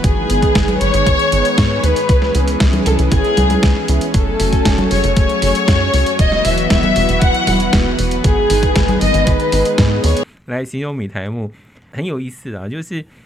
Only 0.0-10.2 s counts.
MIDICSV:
0, 0, Header, 1, 6, 480
1, 0, Start_track
1, 0, Tempo, 512821
1, 37, Time_signature, 4, 2, 24, 8
1, 9580, End_track
2, 0, Start_track
2, 0, Title_t, "Violin section"
2, 0, Program_c, 0, 48
2, 39, Note_on_c, 0, 68, 103
2, 720, Note_off_c, 0, 68, 0
2, 757, Note_on_c, 0, 73, 123
2, 1717, Note_off_c, 0, 73, 0
2, 1717, Note_on_c, 0, 71, 100
2, 2437, Note_off_c, 0, 71, 0
2, 2678, Note_on_c, 0, 69, 106
2, 2785, Note_off_c, 0, 69, 0
2, 2918, Note_on_c, 0, 68, 115
2, 3600, Note_off_c, 0, 68, 0
2, 3881, Note_on_c, 0, 69, 94
2, 4561, Note_off_c, 0, 69, 0
2, 4597, Note_on_c, 0, 73, 94
2, 4826, Note_off_c, 0, 73, 0
2, 4838, Note_on_c, 0, 73, 106
2, 5760, Note_off_c, 0, 73, 0
2, 5796, Note_on_c, 0, 75, 107
2, 6036, Note_off_c, 0, 75, 0
2, 6036, Note_on_c, 0, 76, 97
2, 6264, Note_off_c, 0, 76, 0
2, 6275, Note_on_c, 0, 76, 107
2, 6722, Note_off_c, 0, 76, 0
2, 6754, Note_on_c, 0, 78, 112
2, 7235, Note_off_c, 0, 78, 0
2, 7719, Note_on_c, 0, 68, 98
2, 8400, Note_off_c, 0, 68, 0
2, 8441, Note_on_c, 0, 75, 111
2, 8679, Note_off_c, 0, 75, 0
2, 8680, Note_on_c, 0, 71, 99
2, 9158, Note_off_c, 0, 71, 0
2, 9396, Note_on_c, 0, 73, 127
2, 9580, Note_off_c, 0, 73, 0
2, 9580, End_track
3, 0, Start_track
3, 0, Title_t, "Analog polysynth"
3, 0, Program_c, 1, 90
3, 276, Note_on_c, 1, 59, 88
3, 276, Note_on_c, 1, 63, 81
3, 276, Note_on_c, 1, 68, 80
3, 277, Note_on_c, 1, 71, 101
3, 727, Note_off_c, 1, 63, 0
3, 728, Note_off_c, 1, 59, 0
3, 728, Note_off_c, 1, 68, 0
3, 728, Note_off_c, 1, 71, 0
3, 756, Note_on_c, 1, 63, 70
3, 757, Note_on_c, 1, 59, 79
3, 757, Note_on_c, 1, 68, 72
3, 757, Note_on_c, 1, 71, 89
3, 1208, Note_off_c, 1, 59, 0
3, 1208, Note_off_c, 1, 63, 0
3, 1208, Note_off_c, 1, 68, 0
3, 1208, Note_off_c, 1, 71, 0
3, 1237, Note_on_c, 1, 59, 96
3, 1237, Note_on_c, 1, 63, 90
3, 1237, Note_on_c, 1, 68, 88
3, 1237, Note_on_c, 1, 71, 104
3, 1688, Note_off_c, 1, 59, 0
3, 1688, Note_off_c, 1, 63, 0
3, 1688, Note_off_c, 1, 68, 0
3, 1688, Note_off_c, 1, 71, 0
3, 1717, Note_on_c, 1, 63, 67
3, 1718, Note_on_c, 1, 59, 75
3, 1718, Note_on_c, 1, 68, 68
3, 1718, Note_on_c, 1, 71, 82
3, 1882, Note_off_c, 1, 59, 0
3, 1882, Note_off_c, 1, 63, 0
3, 1882, Note_off_c, 1, 68, 0
3, 1882, Note_off_c, 1, 71, 0
3, 2197, Note_on_c, 1, 61, 92
3, 2197, Note_on_c, 1, 64, 83
3, 2197, Note_on_c, 1, 68, 80
3, 2197, Note_on_c, 1, 71, 100
3, 2648, Note_off_c, 1, 61, 0
3, 2648, Note_off_c, 1, 64, 0
3, 2648, Note_off_c, 1, 68, 0
3, 2648, Note_off_c, 1, 71, 0
3, 2677, Note_on_c, 1, 61, 78
3, 2677, Note_on_c, 1, 64, 74
3, 2677, Note_on_c, 1, 68, 71
3, 2677, Note_on_c, 1, 71, 86
3, 3128, Note_off_c, 1, 61, 0
3, 3128, Note_off_c, 1, 64, 0
3, 3128, Note_off_c, 1, 68, 0
3, 3128, Note_off_c, 1, 71, 0
3, 3156, Note_on_c, 1, 64, 68
3, 3157, Note_on_c, 1, 61, 74
3, 3157, Note_on_c, 1, 68, 67
3, 3157, Note_on_c, 1, 71, 81
3, 3258, Note_off_c, 1, 61, 0
3, 3258, Note_off_c, 1, 64, 0
3, 3259, Note_off_c, 1, 68, 0
3, 3259, Note_off_c, 1, 71, 0
3, 3277, Note_on_c, 1, 61, 81
3, 3277, Note_on_c, 1, 64, 76
3, 3277, Note_on_c, 1, 68, 75
3, 3277, Note_on_c, 1, 71, 91
3, 3441, Note_off_c, 1, 64, 0
3, 3442, Note_off_c, 1, 61, 0
3, 3442, Note_off_c, 1, 68, 0
3, 3442, Note_off_c, 1, 71, 0
3, 3638, Note_on_c, 1, 61, 81
3, 3638, Note_on_c, 1, 64, 74
3, 3638, Note_on_c, 1, 68, 72
3, 3638, Note_on_c, 1, 71, 89
3, 3802, Note_off_c, 1, 61, 0
3, 3802, Note_off_c, 1, 64, 0
3, 3802, Note_off_c, 1, 68, 0
3, 3802, Note_off_c, 1, 71, 0
3, 4117, Note_on_c, 1, 57, 91
3, 4117, Note_on_c, 1, 61, 82
3, 4117, Note_on_c, 1, 66, 80
3, 4117, Note_on_c, 1, 80, 99
3, 4568, Note_off_c, 1, 57, 0
3, 4568, Note_off_c, 1, 61, 0
3, 4568, Note_off_c, 1, 66, 0
3, 4568, Note_off_c, 1, 80, 0
3, 4597, Note_on_c, 1, 57, 80
3, 4597, Note_on_c, 1, 61, 72
3, 4597, Note_on_c, 1, 66, 71
3, 4597, Note_on_c, 1, 68, 88
3, 5048, Note_off_c, 1, 57, 0
3, 5048, Note_off_c, 1, 61, 0
3, 5048, Note_off_c, 1, 66, 0
3, 5048, Note_off_c, 1, 68, 0
3, 5076, Note_on_c, 1, 57, 97
3, 5076, Note_on_c, 1, 61, 86
3, 5076, Note_on_c, 1, 66, 87
3, 5076, Note_on_c, 1, 68, 104
3, 5527, Note_off_c, 1, 66, 0
3, 5528, Note_off_c, 1, 57, 0
3, 5528, Note_off_c, 1, 61, 0
3, 5528, Note_off_c, 1, 68, 0
3, 5555, Note_on_c, 1, 66, 69
3, 5555, Note_on_c, 1, 68, 82
3, 5556, Note_on_c, 1, 57, 75
3, 5556, Note_on_c, 1, 61, 69
3, 5721, Note_off_c, 1, 57, 0
3, 5721, Note_off_c, 1, 61, 0
3, 5721, Note_off_c, 1, 66, 0
3, 5721, Note_off_c, 1, 68, 0
3, 6036, Note_on_c, 1, 59, 90
3, 6036, Note_on_c, 1, 66, 82
3, 6037, Note_on_c, 1, 64, 83
3, 6037, Note_on_c, 1, 71, 96
3, 6487, Note_off_c, 1, 59, 0
3, 6488, Note_off_c, 1, 64, 0
3, 6488, Note_off_c, 1, 66, 0
3, 6488, Note_off_c, 1, 71, 0
3, 6516, Note_on_c, 1, 64, 72
3, 6516, Note_on_c, 1, 71, 87
3, 6517, Note_on_c, 1, 59, 79
3, 6517, Note_on_c, 1, 66, 72
3, 6967, Note_off_c, 1, 71, 0
3, 6968, Note_off_c, 1, 59, 0
3, 6968, Note_off_c, 1, 64, 0
3, 6968, Note_off_c, 1, 66, 0
3, 6996, Note_on_c, 1, 59, 93
3, 6996, Note_on_c, 1, 66, 87
3, 6996, Note_on_c, 1, 71, 106
3, 6997, Note_on_c, 1, 64, 88
3, 7447, Note_off_c, 1, 59, 0
3, 7447, Note_off_c, 1, 66, 0
3, 7447, Note_off_c, 1, 71, 0
3, 7448, Note_off_c, 1, 64, 0
3, 7476, Note_on_c, 1, 59, 74
3, 7476, Note_on_c, 1, 64, 68
3, 7476, Note_on_c, 1, 66, 69
3, 7476, Note_on_c, 1, 71, 84
3, 7641, Note_off_c, 1, 59, 0
3, 7641, Note_off_c, 1, 64, 0
3, 7641, Note_off_c, 1, 66, 0
3, 7641, Note_off_c, 1, 71, 0
3, 7957, Note_on_c, 1, 59, 90
3, 7957, Note_on_c, 1, 63, 82
3, 7957, Note_on_c, 1, 68, 83
3, 7958, Note_on_c, 1, 71, 100
3, 8408, Note_off_c, 1, 59, 0
3, 8408, Note_off_c, 1, 63, 0
3, 8408, Note_off_c, 1, 68, 0
3, 8408, Note_off_c, 1, 71, 0
3, 8437, Note_on_c, 1, 59, 77
3, 8437, Note_on_c, 1, 63, 73
3, 8437, Note_on_c, 1, 68, 73
3, 8437, Note_on_c, 1, 71, 87
3, 8888, Note_off_c, 1, 59, 0
3, 8888, Note_off_c, 1, 63, 0
3, 8888, Note_off_c, 1, 68, 0
3, 8888, Note_off_c, 1, 71, 0
3, 8915, Note_on_c, 1, 59, 95
3, 8915, Note_on_c, 1, 68, 89
3, 8916, Note_on_c, 1, 63, 89
3, 8916, Note_on_c, 1, 71, 104
3, 9367, Note_off_c, 1, 59, 0
3, 9367, Note_off_c, 1, 63, 0
3, 9367, Note_off_c, 1, 68, 0
3, 9367, Note_off_c, 1, 71, 0
3, 9395, Note_on_c, 1, 59, 74
3, 9395, Note_on_c, 1, 68, 70
3, 9395, Note_on_c, 1, 71, 81
3, 9396, Note_on_c, 1, 63, 70
3, 9560, Note_off_c, 1, 59, 0
3, 9560, Note_off_c, 1, 68, 0
3, 9560, Note_off_c, 1, 71, 0
3, 9561, Note_off_c, 1, 63, 0
3, 9580, End_track
4, 0, Start_track
4, 0, Title_t, "Analog synth pad"
4, 0, Program_c, 2, 89
4, 0, Note_on_c, 2, 59, 76
4, 0, Note_on_c, 2, 71, 91
4, 37, Note_on_c, 2, 51, 84
4, 37, Note_on_c, 2, 56, 78
4, 37, Note_on_c, 2, 68, 77
4, 1920, Note_off_c, 2, 71, 0
4, 1937, Note_off_c, 2, 51, 0
4, 1957, Note_on_c, 2, 52, 84
4, 1957, Note_on_c, 2, 61, 77
4, 3839, Note_off_c, 2, 56, 0
4, 3839, Note_off_c, 2, 68, 0
4, 3840, Note_off_c, 2, 59, 0
4, 3857, Note_off_c, 2, 52, 0
4, 3876, Note_on_c, 2, 54, 85
4, 3876, Note_on_c, 2, 57, 77
4, 3876, Note_on_c, 2, 80, 76
4, 5759, Note_off_c, 2, 61, 0
4, 5777, Note_off_c, 2, 57, 0
4, 5777, Note_off_c, 2, 80, 0
4, 5797, Note_on_c, 2, 52, 83
4, 5797, Note_on_c, 2, 71, 96
4, 5798, Note_on_c, 2, 59, 75
4, 5798, Note_on_c, 2, 66, 77
4, 7679, Note_off_c, 2, 54, 0
4, 7697, Note_off_c, 2, 52, 0
4, 7698, Note_off_c, 2, 66, 0
4, 7716, Note_on_c, 2, 51, 84
4, 7716, Note_on_c, 2, 68, 78
4, 7717, Note_on_c, 2, 56, 77
4, 9580, Note_off_c, 2, 51, 0
4, 9580, Note_off_c, 2, 56, 0
4, 9580, Note_off_c, 2, 59, 0
4, 9580, Note_off_c, 2, 68, 0
4, 9580, Note_off_c, 2, 71, 0
4, 9580, End_track
5, 0, Start_track
5, 0, Title_t, "Analog synth bass"
5, 0, Program_c, 3, 38
5, 38, Note_on_c, 3, 32, 97
5, 239, Note_off_c, 3, 32, 0
5, 277, Note_on_c, 3, 32, 83
5, 479, Note_off_c, 3, 32, 0
5, 518, Note_on_c, 3, 32, 104
5, 719, Note_off_c, 3, 32, 0
5, 756, Note_on_c, 3, 32, 94
5, 857, Note_off_c, 3, 32, 0
5, 876, Note_on_c, 3, 32, 104
5, 977, Note_off_c, 3, 32, 0
5, 997, Note_on_c, 3, 32, 81
5, 1098, Note_off_c, 3, 32, 0
5, 1237, Note_on_c, 3, 32, 103
5, 1338, Note_off_c, 3, 32, 0
5, 1477, Note_on_c, 3, 44, 98
5, 1679, Note_off_c, 3, 44, 0
5, 1716, Note_on_c, 3, 39, 96
5, 1817, Note_off_c, 3, 39, 0
5, 1957, Note_on_c, 3, 37, 100
5, 2159, Note_off_c, 3, 37, 0
5, 2196, Note_on_c, 3, 37, 95
5, 2398, Note_off_c, 3, 37, 0
5, 2437, Note_on_c, 3, 37, 106
5, 2639, Note_off_c, 3, 37, 0
5, 2678, Note_on_c, 3, 37, 98
5, 2778, Note_off_c, 3, 37, 0
5, 2798, Note_on_c, 3, 37, 97
5, 2898, Note_off_c, 3, 37, 0
5, 2918, Note_on_c, 3, 32, 98
5, 3018, Note_off_c, 3, 32, 0
5, 3157, Note_on_c, 3, 37, 98
5, 3359, Note_off_c, 3, 37, 0
5, 3397, Note_on_c, 3, 37, 88
5, 3498, Note_off_c, 3, 37, 0
5, 3637, Note_on_c, 3, 37, 103
5, 3738, Note_off_c, 3, 37, 0
5, 3876, Note_on_c, 3, 30, 97
5, 4078, Note_off_c, 3, 30, 0
5, 4116, Note_on_c, 3, 30, 86
5, 4318, Note_off_c, 3, 30, 0
5, 4356, Note_on_c, 3, 30, 101
5, 4558, Note_off_c, 3, 30, 0
5, 4597, Note_on_c, 3, 30, 92
5, 4697, Note_off_c, 3, 30, 0
5, 4716, Note_on_c, 3, 30, 106
5, 4817, Note_off_c, 3, 30, 0
5, 4836, Note_on_c, 3, 30, 78
5, 4937, Note_off_c, 3, 30, 0
5, 5076, Note_on_c, 3, 30, 104
5, 5177, Note_off_c, 3, 30, 0
5, 5316, Note_on_c, 3, 42, 102
5, 5518, Note_off_c, 3, 42, 0
5, 5556, Note_on_c, 3, 37, 96
5, 5657, Note_off_c, 3, 37, 0
5, 5796, Note_on_c, 3, 28, 102
5, 5998, Note_off_c, 3, 28, 0
5, 6035, Note_on_c, 3, 28, 92
5, 6238, Note_off_c, 3, 28, 0
5, 6276, Note_on_c, 3, 28, 107
5, 6478, Note_off_c, 3, 28, 0
5, 6515, Note_on_c, 3, 28, 100
5, 6616, Note_off_c, 3, 28, 0
5, 6634, Note_on_c, 3, 28, 96
5, 6736, Note_off_c, 3, 28, 0
5, 6756, Note_on_c, 3, 28, 90
5, 6857, Note_off_c, 3, 28, 0
5, 6994, Note_on_c, 3, 28, 96
5, 7197, Note_off_c, 3, 28, 0
5, 7236, Note_on_c, 3, 28, 103
5, 7438, Note_off_c, 3, 28, 0
5, 7475, Note_on_c, 3, 28, 99
5, 7678, Note_off_c, 3, 28, 0
5, 7717, Note_on_c, 3, 32, 97
5, 7918, Note_off_c, 3, 32, 0
5, 7956, Note_on_c, 3, 32, 84
5, 8158, Note_off_c, 3, 32, 0
5, 8197, Note_on_c, 3, 32, 104
5, 8398, Note_off_c, 3, 32, 0
5, 8437, Note_on_c, 3, 32, 92
5, 8537, Note_off_c, 3, 32, 0
5, 8556, Note_on_c, 3, 32, 105
5, 8657, Note_off_c, 3, 32, 0
5, 8676, Note_on_c, 3, 32, 82
5, 8777, Note_off_c, 3, 32, 0
5, 8915, Note_on_c, 3, 32, 104
5, 9017, Note_off_c, 3, 32, 0
5, 9157, Note_on_c, 3, 44, 99
5, 9358, Note_off_c, 3, 44, 0
5, 9396, Note_on_c, 3, 39, 94
5, 9497, Note_off_c, 3, 39, 0
5, 9580, End_track
6, 0, Start_track
6, 0, Title_t, "Drums"
6, 38, Note_on_c, 9, 36, 122
6, 38, Note_on_c, 9, 42, 82
6, 132, Note_off_c, 9, 36, 0
6, 132, Note_off_c, 9, 42, 0
6, 278, Note_on_c, 9, 42, 80
6, 372, Note_off_c, 9, 42, 0
6, 397, Note_on_c, 9, 36, 65
6, 398, Note_on_c, 9, 42, 51
6, 491, Note_off_c, 9, 36, 0
6, 492, Note_off_c, 9, 42, 0
6, 518, Note_on_c, 9, 36, 119
6, 519, Note_on_c, 9, 38, 127
6, 519, Note_on_c, 9, 42, 82
6, 611, Note_off_c, 9, 36, 0
6, 613, Note_off_c, 9, 38, 0
6, 613, Note_off_c, 9, 42, 0
6, 638, Note_on_c, 9, 42, 37
6, 638, Note_on_c, 9, 63, 75
6, 731, Note_off_c, 9, 42, 0
6, 731, Note_off_c, 9, 63, 0
6, 757, Note_on_c, 9, 42, 79
6, 851, Note_off_c, 9, 42, 0
6, 878, Note_on_c, 9, 42, 52
6, 972, Note_off_c, 9, 42, 0
6, 997, Note_on_c, 9, 36, 118
6, 997, Note_on_c, 9, 42, 79
6, 1091, Note_off_c, 9, 36, 0
6, 1091, Note_off_c, 9, 42, 0
6, 1118, Note_on_c, 9, 42, 38
6, 1212, Note_off_c, 9, 42, 0
6, 1238, Note_on_c, 9, 42, 83
6, 1332, Note_off_c, 9, 42, 0
6, 1357, Note_on_c, 9, 42, 55
6, 1451, Note_off_c, 9, 42, 0
6, 1477, Note_on_c, 9, 36, 118
6, 1478, Note_on_c, 9, 38, 119
6, 1478, Note_on_c, 9, 42, 78
6, 1571, Note_off_c, 9, 36, 0
6, 1572, Note_off_c, 9, 38, 0
6, 1572, Note_off_c, 9, 42, 0
6, 1718, Note_on_c, 9, 42, 80
6, 1812, Note_off_c, 9, 42, 0
6, 1837, Note_on_c, 9, 42, 54
6, 1931, Note_off_c, 9, 42, 0
6, 1956, Note_on_c, 9, 42, 80
6, 1957, Note_on_c, 9, 36, 118
6, 2050, Note_off_c, 9, 42, 0
6, 2051, Note_off_c, 9, 36, 0
6, 2076, Note_on_c, 9, 38, 38
6, 2170, Note_off_c, 9, 38, 0
6, 2196, Note_on_c, 9, 42, 76
6, 2290, Note_off_c, 9, 42, 0
6, 2317, Note_on_c, 9, 42, 52
6, 2411, Note_off_c, 9, 42, 0
6, 2436, Note_on_c, 9, 38, 124
6, 2436, Note_on_c, 9, 42, 80
6, 2437, Note_on_c, 9, 36, 115
6, 2529, Note_off_c, 9, 38, 0
6, 2529, Note_off_c, 9, 42, 0
6, 2531, Note_off_c, 9, 36, 0
6, 2556, Note_on_c, 9, 42, 36
6, 2556, Note_on_c, 9, 63, 77
6, 2650, Note_off_c, 9, 42, 0
6, 2650, Note_off_c, 9, 63, 0
6, 2677, Note_on_c, 9, 42, 79
6, 2771, Note_off_c, 9, 42, 0
6, 2797, Note_on_c, 9, 42, 52
6, 2890, Note_off_c, 9, 42, 0
6, 2916, Note_on_c, 9, 42, 77
6, 2917, Note_on_c, 9, 36, 121
6, 3010, Note_off_c, 9, 42, 0
6, 3011, Note_off_c, 9, 36, 0
6, 3037, Note_on_c, 9, 42, 36
6, 3130, Note_off_c, 9, 42, 0
6, 3156, Note_on_c, 9, 42, 81
6, 3156, Note_on_c, 9, 63, 84
6, 3249, Note_off_c, 9, 42, 0
6, 3249, Note_off_c, 9, 63, 0
6, 3276, Note_on_c, 9, 42, 52
6, 3276, Note_on_c, 9, 63, 63
6, 3369, Note_off_c, 9, 42, 0
6, 3369, Note_off_c, 9, 63, 0
6, 3396, Note_on_c, 9, 38, 116
6, 3396, Note_on_c, 9, 42, 75
6, 3397, Note_on_c, 9, 36, 118
6, 3489, Note_off_c, 9, 38, 0
6, 3489, Note_off_c, 9, 42, 0
6, 3491, Note_off_c, 9, 36, 0
6, 3635, Note_on_c, 9, 42, 76
6, 3728, Note_off_c, 9, 42, 0
6, 3756, Note_on_c, 9, 42, 53
6, 3849, Note_off_c, 9, 42, 0
6, 3876, Note_on_c, 9, 42, 75
6, 3877, Note_on_c, 9, 36, 115
6, 3969, Note_off_c, 9, 42, 0
6, 3970, Note_off_c, 9, 36, 0
6, 4115, Note_on_c, 9, 46, 102
6, 4209, Note_off_c, 9, 46, 0
6, 4236, Note_on_c, 9, 42, 49
6, 4237, Note_on_c, 9, 36, 60
6, 4330, Note_off_c, 9, 36, 0
6, 4330, Note_off_c, 9, 42, 0
6, 4356, Note_on_c, 9, 38, 122
6, 4356, Note_on_c, 9, 42, 77
6, 4357, Note_on_c, 9, 36, 115
6, 4450, Note_off_c, 9, 36, 0
6, 4450, Note_off_c, 9, 38, 0
6, 4450, Note_off_c, 9, 42, 0
6, 4477, Note_on_c, 9, 42, 34
6, 4477, Note_on_c, 9, 63, 79
6, 4570, Note_off_c, 9, 42, 0
6, 4570, Note_off_c, 9, 63, 0
6, 4595, Note_on_c, 9, 46, 86
6, 4689, Note_off_c, 9, 46, 0
6, 4715, Note_on_c, 9, 42, 52
6, 4808, Note_off_c, 9, 42, 0
6, 4835, Note_on_c, 9, 42, 75
6, 4836, Note_on_c, 9, 36, 113
6, 4928, Note_off_c, 9, 42, 0
6, 4930, Note_off_c, 9, 36, 0
6, 4956, Note_on_c, 9, 42, 35
6, 5049, Note_off_c, 9, 42, 0
6, 5075, Note_on_c, 9, 46, 101
6, 5169, Note_off_c, 9, 46, 0
6, 5196, Note_on_c, 9, 42, 51
6, 5290, Note_off_c, 9, 42, 0
6, 5316, Note_on_c, 9, 36, 114
6, 5316, Note_on_c, 9, 38, 113
6, 5316, Note_on_c, 9, 42, 73
6, 5409, Note_off_c, 9, 36, 0
6, 5409, Note_off_c, 9, 38, 0
6, 5409, Note_off_c, 9, 42, 0
6, 5556, Note_on_c, 9, 46, 86
6, 5650, Note_off_c, 9, 46, 0
6, 5676, Note_on_c, 9, 42, 51
6, 5770, Note_off_c, 9, 42, 0
6, 5795, Note_on_c, 9, 42, 76
6, 5796, Note_on_c, 9, 36, 114
6, 5888, Note_off_c, 9, 42, 0
6, 5889, Note_off_c, 9, 36, 0
6, 5916, Note_on_c, 9, 38, 35
6, 6009, Note_off_c, 9, 38, 0
6, 6035, Note_on_c, 9, 46, 101
6, 6129, Note_off_c, 9, 46, 0
6, 6155, Note_on_c, 9, 42, 50
6, 6249, Note_off_c, 9, 42, 0
6, 6274, Note_on_c, 9, 38, 116
6, 6274, Note_on_c, 9, 42, 78
6, 6276, Note_on_c, 9, 36, 109
6, 6368, Note_off_c, 9, 38, 0
6, 6368, Note_off_c, 9, 42, 0
6, 6369, Note_off_c, 9, 36, 0
6, 6395, Note_on_c, 9, 42, 35
6, 6395, Note_on_c, 9, 63, 82
6, 6489, Note_off_c, 9, 42, 0
6, 6489, Note_off_c, 9, 63, 0
6, 6514, Note_on_c, 9, 46, 93
6, 6607, Note_off_c, 9, 46, 0
6, 6634, Note_on_c, 9, 42, 52
6, 6728, Note_off_c, 9, 42, 0
6, 6754, Note_on_c, 9, 42, 74
6, 6756, Note_on_c, 9, 36, 111
6, 6847, Note_off_c, 9, 42, 0
6, 6849, Note_off_c, 9, 36, 0
6, 6875, Note_on_c, 9, 42, 35
6, 6968, Note_off_c, 9, 42, 0
6, 6994, Note_on_c, 9, 46, 105
6, 6994, Note_on_c, 9, 63, 83
6, 7088, Note_off_c, 9, 46, 0
6, 7088, Note_off_c, 9, 63, 0
6, 7113, Note_on_c, 9, 42, 51
6, 7207, Note_off_c, 9, 42, 0
6, 7234, Note_on_c, 9, 38, 112
6, 7234, Note_on_c, 9, 42, 74
6, 7236, Note_on_c, 9, 36, 113
6, 7328, Note_off_c, 9, 38, 0
6, 7328, Note_off_c, 9, 42, 0
6, 7330, Note_off_c, 9, 36, 0
6, 7475, Note_on_c, 9, 46, 89
6, 7569, Note_off_c, 9, 46, 0
6, 7594, Note_on_c, 9, 42, 51
6, 7688, Note_off_c, 9, 42, 0
6, 7715, Note_on_c, 9, 42, 79
6, 7716, Note_on_c, 9, 36, 113
6, 7809, Note_off_c, 9, 42, 0
6, 7810, Note_off_c, 9, 36, 0
6, 7955, Note_on_c, 9, 46, 109
6, 8049, Note_off_c, 9, 46, 0
6, 8075, Note_on_c, 9, 42, 51
6, 8076, Note_on_c, 9, 36, 58
6, 8169, Note_off_c, 9, 42, 0
6, 8170, Note_off_c, 9, 36, 0
6, 8195, Note_on_c, 9, 38, 115
6, 8195, Note_on_c, 9, 42, 78
6, 8196, Note_on_c, 9, 36, 112
6, 8289, Note_off_c, 9, 38, 0
6, 8289, Note_off_c, 9, 42, 0
6, 8290, Note_off_c, 9, 36, 0
6, 8316, Note_on_c, 9, 42, 35
6, 8316, Note_on_c, 9, 63, 78
6, 8410, Note_off_c, 9, 42, 0
6, 8410, Note_off_c, 9, 63, 0
6, 8436, Note_on_c, 9, 46, 95
6, 8529, Note_off_c, 9, 46, 0
6, 8556, Note_on_c, 9, 42, 52
6, 8649, Note_off_c, 9, 42, 0
6, 8675, Note_on_c, 9, 42, 76
6, 8676, Note_on_c, 9, 36, 111
6, 8769, Note_off_c, 9, 42, 0
6, 8770, Note_off_c, 9, 36, 0
6, 8795, Note_on_c, 9, 42, 36
6, 8889, Note_off_c, 9, 42, 0
6, 8914, Note_on_c, 9, 46, 112
6, 9008, Note_off_c, 9, 46, 0
6, 9036, Note_on_c, 9, 42, 52
6, 9129, Note_off_c, 9, 42, 0
6, 9155, Note_on_c, 9, 38, 108
6, 9155, Note_on_c, 9, 42, 74
6, 9156, Note_on_c, 9, 36, 109
6, 9248, Note_off_c, 9, 38, 0
6, 9248, Note_off_c, 9, 42, 0
6, 9250, Note_off_c, 9, 36, 0
6, 9395, Note_on_c, 9, 46, 93
6, 9489, Note_off_c, 9, 46, 0
6, 9515, Note_on_c, 9, 42, 52
6, 9580, Note_off_c, 9, 42, 0
6, 9580, End_track
0, 0, End_of_file